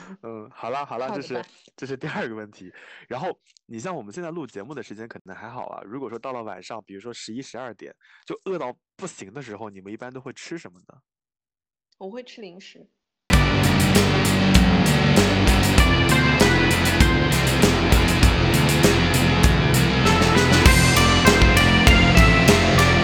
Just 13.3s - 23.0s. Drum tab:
CC |----------------|----------------|----------------|x---------------|
RD |----------------|----------------|----------------|--x-x-x-x-x-x-x-|
HH |x-xxx-x-x-x-x-xx|x-x-x-xxx-xxx-xx|x-xxx-x-x-x-----|----------------|
SD |----o-------o---|----o-----o-o---|----o-------oooo|----o-------o-o-|
BD |o-------o-----o-|o-------o-----o-|o-------o-------|o----o--o-o-----|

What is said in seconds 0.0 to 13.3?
嗯，好了好了，这是这是第二个问题。然后你像我们现在录节目的时间可能还好啊。如果说到了晚上，比如说十一十二点，就饿到不行的时候，你们一般都会吃什么呢？我会吃零食，